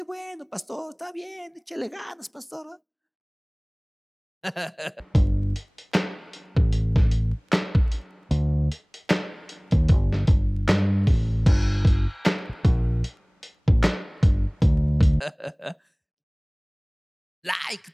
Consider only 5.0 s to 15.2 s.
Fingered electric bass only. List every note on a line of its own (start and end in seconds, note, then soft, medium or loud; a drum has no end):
5.15 5.52 G1 medium
6.57 7.31 A1 medium
8.31 8.68 D2 loud
9.72 9.91 D#2 medium
9.89 10.26 G1 medium
10.28 10.65 G1 medium
10.68 11.04 G2 medium
11.07 11.44 A1 medium
11.46 12.05 G1 loud
12.49 muted fingered electric bass stroke soft
12.65 13.02 A#1 loud
13.68 13.83 A1 medium
14.23 14.45 G1 medium
14.62 15.20 D2 medium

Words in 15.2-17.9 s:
like,